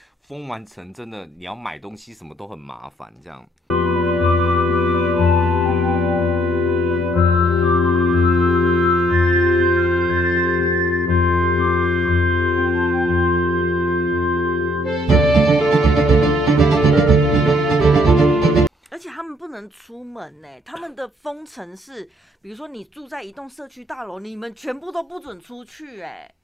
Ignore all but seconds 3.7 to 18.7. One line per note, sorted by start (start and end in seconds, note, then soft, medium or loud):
3.70 4.19 F2 medium
3.70 4.67 B3 soft
3.70 6.98 F4 medium
3.70 4.43 G4 soft
3.70 7.10 B4 soft
3.70 3.94 D5 soft
3.70 3.86 C6 medium
3.87 4.03 B5 medium
3.96 4.93 D5 soft
4.03 4.09 C6 medium
4.19 5.17 F2 soft
4.19 4.66 D6 medium
4.44 5.42 G4 soft
4.67 5.67 B3 soft
4.67 5.16 D6 medium
4.94 5.92 D5 soft
5.17 6.16 F2 medium
5.17 5.65 A5 medium
5.43 6.40 G4 soft
5.67 6.65 B3 soft
5.67 6.15 G5 medium
5.93 6.89 D5 soft
6.17 7.14 F2 soft
6.42 7.38 G4 soft
6.66 7.16 B3 soft
6.90 7.16 D5 soft
7.14 8.12 F2 medium
7.14 11.04 F4 medium
7.14 10.92 C5 soft
7.14 7.60 E6 medium
7.40 8.36 G4 soft
7.63 8.60 C4 soft
7.63 7.79 D6 medium
7.80 7.96 C6 medium
7.88 8.84 A4 soft
7.96 8.12 D6 medium
8.12 9.09 F2 soft
8.12 8.60 E6 medium
8.38 9.34 G4 soft
8.61 9.58 C4 soft
8.61 9.09 E6 medium
8.86 9.83 A4 soft
9.10 10.08 F2 medium
9.10 9.58 A6 medium
9.35 10.33 G4 soft
9.59 10.58 C4 soft
9.59 9.76 G6 medium
9.78 9.84 F6 medium
9.84 10.82 A4 soft
9.94 10.09 G6 medium
10.09 11.07 F2 soft
10.09 10.57 A6 medium
10.34 11.32 G4 soft
10.59 11.57 C4 soft
10.59 11.07 A6 medium
10.84 11.81 A4 soft
11.08 12.06 F2 soft
11.08 14.68 F4 medium
11.08 14.82 C5 soft
11.08 11.57 C6 medium
11.33 12.31 G4 soft
11.57 12.56 C4 soft
11.57 12.06 D6 medium
11.82 12.82 A4 soft
12.06 13.07 F2 soft
12.06 12.57 C6 medium
12.32 13.33 G4 soft
12.56 13.59 C4 soft
12.56 12.73 G5 soft
12.74 12.90 A5 soft
12.83 13.84 A4 soft
12.91 13.08 G5 soft
13.07 14.09 F2 soft
13.07 14.81 C6 soft
13.35 14.34 G4 soft
13.60 14.59 C4 soft
13.85 14.85 A4 soft
14.10 15.13 F2 soft
14.35 15.12 G4 soft
14.61 15.12 C4 soft
14.85 15.09 A4 soft
14.85 15.43 A4 soft
14.85 14.96 C5 soft
15.09 15.15 D2 medium
15.09 15.15 D3 medium
15.09 17.08 D3 medium
15.09 15.15 D4 medium
15.09 15.14 A4 medium
15.09 15.59 A4 medium
15.09 15.16 A4 medium
15.09 15.15 D5 medium
15.09 15.60 D5 medium
15.28 16.25 D4 soft
15.35 15.40 D2 soft
15.35 15.40 D3 soft
15.35 15.40 D4 soft
15.35 15.41 A4 soft
15.35 15.40 F5 soft
15.35 15.40 A5 soft
15.45 15.53 D3 medium
15.45 15.53 D4 medium
15.45 15.93 A4 soft
15.45 15.52 A4 soft
15.45 15.53 A4 medium
15.45 15.51 D5 soft
15.60 16.08 F4 medium
15.60 16.08 A4 medium
15.60 16.58 F5 soft
15.71 15.77 D3 soft
15.71 15.77 D4 soft
15.71 15.77 A4 soft
15.71 15.76 F5 soft
15.71 15.77 A5 soft
15.78 16.75 D5 soft
15.84 15.90 D2 medium
15.84 15.89 D3 medium
15.84 15.89 D4 medium
15.84 15.89 A4 medium
15.84 15.89 D5 medium
15.94 16.01 D3 soft
15.94 16.01 D4 soft
15.94 16.42 A4 soft
15.94 16.01 A4 soft
15.94 16.01 D5 soft
15.94 16.01 F5 soft
16.09 16.14 D2 medium
16.09 16.14 D3 medium
16.09 18.07 A3 soft
16.09 16.15 D4 medium
16.09 16.58 F4 medium
16.09 16.14 A4 medium
16.09 16.57 A4 medium
16.09 16.15 A4 medium
16.09 16.14 D5 medium
16.21 16.27 D3 soft
16.21 16.26 D4 soft
16.21 16.26 A4 soft
16.21 16.27 D5 soft
16.21 16.28 F5 soft
16.27 17.24 D4 soft
16.43 16.52 D3 medium
16.43 16.51 D4 medium
16.43 16.91 A4 soft
16.43 16.51 A4 medium
16.43 16.52 A4 medium
16.43 16.51 D5 medium
16.58 16.64 D2 soft
16.58 16.64 D3 soft
16.58 16.63 D4 soft
16.58 16.75 E4 medium
16.58 16.75 G4 medium
16.58 16.63 A4 soft
16.58 16.64 D5 soft
16.58 17.57 F5 soft
16.58 16.64 F5 soft
16.70 16.76 D3 soft
16.70 16.76 D4 soft
16.70 16.76 A4 medium
16.70 16.75 F5 medium
16.70 16.76 A5 medium
16.76 16.92 F4 medium
16.76 16.92 A4 medium
16.76 17.73 D5 soft
16.83 16.89 D2 medium
16.83 16.89 D3 medium
16.83 16.88 D4 medium
16.83 16.88 A4 medium
16.83 16.89 A4 medium
16.83 16.88 D5 soft
16.92 17.01 D4 soft
16.92 16.99 G4 medium
16.92 17.40 A4 soft
16.92 17.01 A4 soft
16.92 17.09 A#4 medium
16.96 17.01 D3 soft
16.96 17.02 D5 soft
16.96 17.01 F5 soft
17.08 17.13 D2 medium
17.08 18.67 D3 medium
17.08 17.14 D3 medium
17.08 17.13 D4 medium
17.08 17.80 F4 medium
17.08 17.82 A4 medium
17.08 17.13 A4 medium
17.08 17.13 D5 medium
17.25 18.23 D4 soft
17.32 17.38 D2 soft
17.32 17.39 D3 soft
17.32 17.37 D4 soft
17.32 17.37 A4 soft
17.32 17.39 F5 soft
17.32 17.39 A5 soft
17.45 17.50 D3 medium
17.45 17.50 D4 medium
17.45 17.50 A4 medium
17.45 17.51 A4 medium
17.45 17.52 D5 medium
17.58 18.56 F5 soft
17.69 17.75 D3 soft
17.69 17.74 D4 soft
17.69 17.74 A4 soft
17.69 17.75 F5 soft
17.69 17.75 A5 soft
17.74 18.67 D5 soft
17.80 17.87 D2 medium
17.80 17.87 D3 medium
17.80 17.87 D4 medium
17.80 18.06 E4 medium
17.80 18.06 G4 medium
17.80 17.87 A4 medium
17.80 17.86 D5 medium
17.91 17.99 D3 soft
17.91 17.99 D4 soft
17.91 18.40 A4 soft
17.91 17.99 A4 soft
17.91 18.00 D5 soft
17.91 17.99 F5 soft
18.06 18.11 D2 medium
18.06 18.12 D3 medium
18.06 18.67 A3 soft
18.06 18.55 D4 medium
18.06 18.12 D4 medium
18.06 18.54 F4 medium
18.06 18.11 A4 medium
18.06 18.12 A4 medium
18.06 18.11 D5 medium
18.17 18.23 D3 soft
18.17 18.24 D4 soft
18.17 18.24 A4 soft
18.17 18.23 D5 soft
18.17 18.23 F5 soft
18.24 18.67 D4 soft
18.41 18.48 D3 medium
18.41 18.49 D4 medium
18.41 18.67 A4 soft
18.41 18.48 A4 medium
18.41 18.49 A4 medium
18.41 18.48 D5 medium
18.55 18.61 D2 soft
18.55 18.61 D3 soft
18.55 18.61 D4 soft
18.55 18.64 D4 medium
18.55 18.67 F4 medium
18.55 18.61 A4 soft
18.55 18.61 D5 soft
18.55 18.61 F5 soft
18.55 18.67 F5 soft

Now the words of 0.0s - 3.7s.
封完城，真的你要买东西什么都很麻烦，这样。